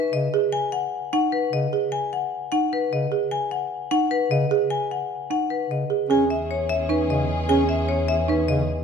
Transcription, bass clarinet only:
0.14 C#3
1.52 C#3
2.92 C#3
4.31 C#3
5.70 C#3
6.09 C#4
7.09 C#3
7.49 C#4
8.48 C#3

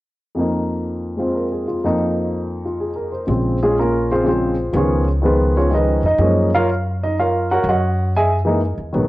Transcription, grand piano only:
0.35 F2 F3 A#3
0.40 D#4
1.16 G#3 C4 F4 C5
1.35 A#4
1.52 G#4
1.68 F4
1.84 F2 F3 A#3 D#4
2.65 F4
2.80 G#4
2.96 A#4
3.12 C5
3.27 C#3 F3 G#3 C4
3.63 G#3 C#4 F4 G#4
3.79 A#3 C#4 F4 A#4
4.11 C4 F4 G#4 C5
4.24 C#3 F3 G#3 C4
4.28 F4 G#4 C5
4.73 D#3 F3 G#3 B3 F4
4.77 C#4 G#4 C#5
5.22 D#3 F3 G#3 B3 G#4 B4
5.26 F4
5.57 C#4 F4 G#4 C#5
5.70 D#3 F3 G#3 C#4
5.74 D#4 G#4 B4 D#5
6.06 D#4 D#5
6.19 F3 G#3 A#3 C#4
6.55 F4 A#4 C#5 F5
7.04 D#4 D#5
7.19 F4 A#4 C#5 F5
7.52 F#4 A#4 C#5 F#5
7.69 F#4 C#5 D#5 F#5
8.17 G#4 D#5 E5 G#5
8.45 E3 G#3 A#3 D#4
8.93 D#3 F#3 G#3 B3

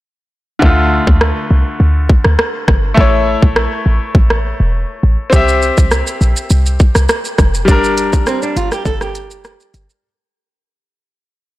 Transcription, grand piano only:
0.59 D3 A3
0.65 F4
2.94 A3 E4
3.01 C#5
5.30 C4 G4
5.36 E5
7.65 G3 D4
7.71 A#4

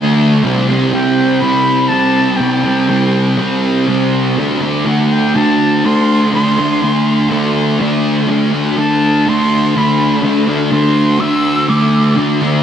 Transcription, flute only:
0.92 G5
1.40 B5
1.88 A5
2.36 G5
4.87 F#5
5.12 G5
5.36 A5
5.85 C6
6.34 C6
8.77 A5
9.29 C6
9.78 B5
10.73 C6
11.20 E6
11.69 D6

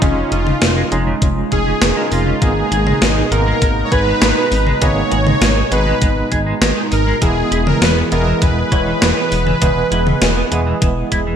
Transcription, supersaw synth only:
0.02 C#4
0.32 F4
1.52 G#4
2.12 F4
2.42 G#4
3.32 A#4
3.85 C#5
3.92 B4
4.82 C#5
5.72 B4
6.92 A#4
7.22 G#4
7.67 A#4
7.82 B4
8.12 A#4
8.42 B4

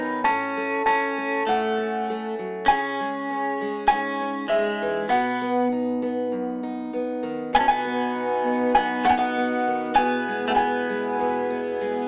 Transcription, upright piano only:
Already playing: B5
0.24 A5
0.86 A5
1.49 F#5
2.68 G#5
3.88 G#5
4.49 E5
5.10 F#5
7.55 G#5
7.59 A5
7.68 G#5
8.75 G#5
9.05 F#5
9.10 G#5
9.19 F#5
9.96 G#5
10.50 F#5
10.56 G#5

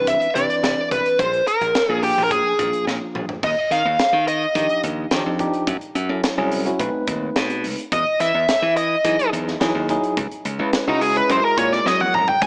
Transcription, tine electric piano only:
Already playing: E3 C4 D4 B4
0.35 E3 C4 D4 B4
1.89 F3 A#3 D4 G#4
2.60 F3 A#3 D4 F4
4.55 F3 D4 D#4 G4
5.12 F3 D4 D#4 G4
5.39 F3 D4 D#4 G4
6.09 F#3 C#4 E4 A4
6.37 F#3 C#4 E4 G#4
6.65 F#3 C#4 E4 F#4
6.79 A3 C4 D#4 B4
9.04 F#3 D#4 E4 G#4
9.60 F#3 D#4 E4 G#4
9.89 F#3 D#4 E4 G#4
10.59 G#3 C#4 E4 B4
10.87 G#3 C#4 E4 F#4
11.15 G#3 C#4 E4 B4
11.29 G#3 E4 F#4 A#4

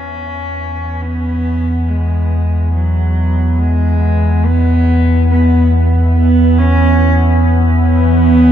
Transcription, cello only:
Already playing: C#4
1.02 B3
1.88 G#3
2.74 F#3
3.59 G#3
4.46 B3
5.30 B3
6.16 B3
6.58 C#4
7.86 B3

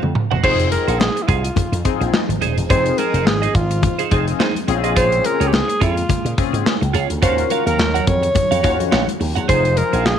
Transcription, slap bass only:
0.03 F2
0.31 E1
0.44 F1
0.88 A#1
1.28 C2
1.57 muted slap bass stroke
1.72 F2
2.01 A#1
2.29 G#1
2.41 D#1
2.57 E1
2.70 F1
3.14 F1
3.26 G#1
3.55 G#1
4.12 F1
4.68 A#1
5.40 C#2
5.81 F2
6.25 A#2
6.53 G#2
6.82 C#2
6.94 C#2
7.10 D2
7.23 D#2
7.66 D#2
7.79 D#2
8.07 F2
8.51 F2
8.64 D#2
8.80 F2
8.92 A#1
9.20 D#2
9.36 E2
9.49 F1
9.93 A#1

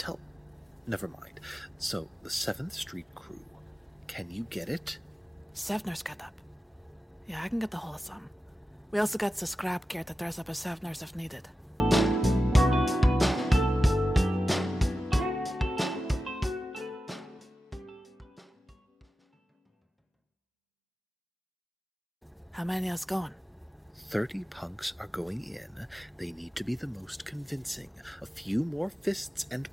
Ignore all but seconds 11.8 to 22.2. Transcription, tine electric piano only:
Already playing: A3 B3 D4 E4 F#5
12.52 B3 D4 E4
12.58 F#5

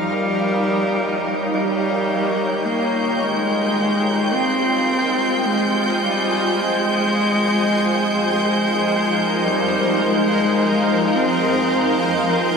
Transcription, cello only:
Already playing: G3
1.51 G3
2.65 A#3
3.21 G#3
4.33 C4
5.47 G#3
6.04 G3
6.62 G#3
8.32 G#3
9.44 G3
10.02 G#3
11.15 C4

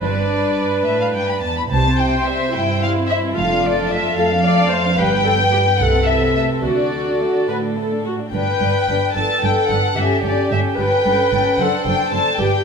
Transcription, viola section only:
0.01 B4
1.72 C5
2.55 E4
3.36 F4
4.18 A4
4.44 D5
4.70 C5
4.97 B4
5.24 A4
5.51 G4
5.79 A4
6.63 F#4
7.48 B4
7.76 A4
8.05 F#4
8.33 B4
9.16 A4
9.97 G4
10.78 B4
11.59 A4
12.38 G4

